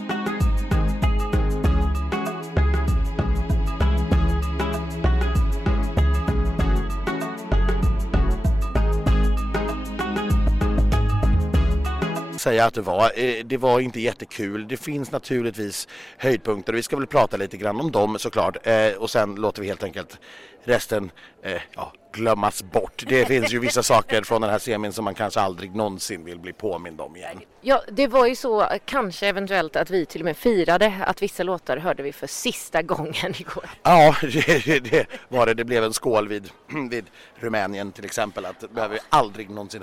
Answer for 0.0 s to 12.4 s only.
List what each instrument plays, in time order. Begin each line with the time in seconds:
Already playing: string section G#3 C4 D#4
0.09 clean electric guitar F#4, cross-stick, shaker
0.26 clean electric guitar G#4, cross-stick, shaker
0.40 kick, high agogo, shaker
0.58 shaker
0.71 synth keys D#3 G#3 C4 G#4, kick, cross-stick, high agogo, shaker
0.88 shaker
1.02 clean electric guitar G#4, kick, low woodblock, shaker
1.19 high agogo, shaker
1.33 synth keys D#3 G#3 C4 G#4, kick, cross-stick, shaker
1.50 shaker
1.64 log drum bass C#2, synth keys E3 G#3 C#4 G#4, string section E3 C#4 E4 G#4, clean electric guitar G#4, kick, high agogo, shaker
1.81 shaker
1.95 high agogo, shaker
2.12 synth keys E3 G#3 C#4 G#4, clean electric guitar F#4, cross-stick, shaker
2.26 high agogo, low woodblock, shaker
2.43 shaker
2.57 log drum bass C#2, clean electric guitar G#4, cross-stick
2.74 cross-stick, shaker
2.88 kick, high agogo, shaker
3.05 shaker
3.18 log drum bass B1, synth keys E3 G#3 C#4 G#4, kick, cross-stick, high agogo
3.36 shaker
3.50 kick, low woodblock, shaker
3.67 high agogo, shaker
3.80 log drum bass C2, synth keys E3 G#3 C#4 G#4, clean electric guitar E4, cross-stick, shaker
3.98 shaker
4.11 log drum bass C#2, synth keys E3 G#3 C#4 G#4, clean electric guitar G#4, kick, high agogo, shaker
4.29 shaker
4.42 high agogo, shaker
4.59 synth keys E3 G#3 C#4 G#4, clean electric guitar E4, cross-stick, shaker
4.73 high agogo, low woodblock, shaker
4.90 shaker
5.04 log drum bass B1, clean electric guitar F#4, cross-stick
5.21 clean electric guitar G#4, cross-stick, shaker
5.35 kick, high agogo, shaker
5.52 shaker
5.66 synth keys E3 G#3 C#4 G#4, kick, cross-stick, high agogo
5.83 shaker
5.97 log drum bass C#2, clean electric guitar G#4, low woodblock, shaker
6.14 high agogo, shaker
6.28 log drum bass B1, synth keys E3 G#3 C#4 G#4, kick, cross-stick, shaker
6.45 shaker
6.59 log drum bass F#1, synth keys E3 A3 C#4 F#4, string section F#3 A3, clean electric guitar G#4, kick, high agogo, shaker
6.76 shaker
6.90 high agogo, shaker
7.07 synth keys E3 A3 C#4 F#4, clean electric guitar F#4, cross-stick, shaker
7.21 high agogo, low woodblock, shaker
7.38 shaker
7.52 log drum bass F#1, clean electric guitar G#4, cross-stick
7.69 cross-stick, shaker
7.83 kick, high agogo, shaker
8.00 shaker
8.13 log drum bass E1, synth keys E3 A3 C#4 F#4, kick, cross-stick, high agogo
8.31 shaker
8.45 kick, low woodblock, shaker
8.62 high agogo, shaker
8.75 log drum bass G#1, synth keys D#3 G#3 C4 G#4, string section G#3 C4 D#4, clean electric guitar D#4, cross-stick, shaker
8.93 shaker
9.06 log drum bass G#1, synth keys D#3 G#3 C4 G#4, clean electric guitar G#4, kick, high agogo, shaker
9.24 shaker
9.37 high agogo, shaker
9.54 synth keys D#3 G#3 C4 G#4, clean electric guitar D#4, cross-stick, shaker
9.68 high agogo, low woodblock, shaker
9.85 shaker
9.99 log drum bass C2, clean electric guitar F#4, cross-stick, shaker
10.16 clean electric guitar G#4, cross-stick, shaker
10.30 kick, high agogo, shaker
10.47 log drum bass G#1, shaker
10.61 synth keys D#3 G#3 C4 G#4, kick, cross-stick, high agogo, shaker
10.78 log drum bass G#1, shaker
10.92 log drum bass G#2, clean electric guitar G#4, kick, snare, low woodblock, shaker
11.09 mid tom, high agogo, shaker
11.23 log drum bass G#1, synth keys D#3 G#3 C4 G#4, shaker
11.33 floor tom
11.40 shaker
11.54 log drum bass C#2, synth keys E3 G#3 C#4 G#4, string section E3 C#4 E4 G#4, clean electric guitar G#4, kick, high agogo, shaker
11.71 shaker
11.85 clean electric guitar F#4, high agogo, shaker
12.01 synth keys E3 G#3 C#4 G#4, clean electric guitar G#4, cross-stick, shaker
12.16 high agogo, low woodblock, shaker
12.33 shaker